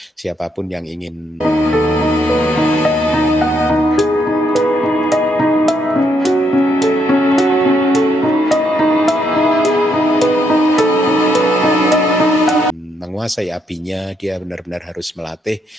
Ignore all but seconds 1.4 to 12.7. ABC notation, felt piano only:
X:1
M:4/4
L:1/8
Q:1/4=106
K:E
V:1 name="Felt piano"
D A D B D d D f | D G D B D d D e | C F C A C F C A | D d D e D G D B |
D A D B D d D f |]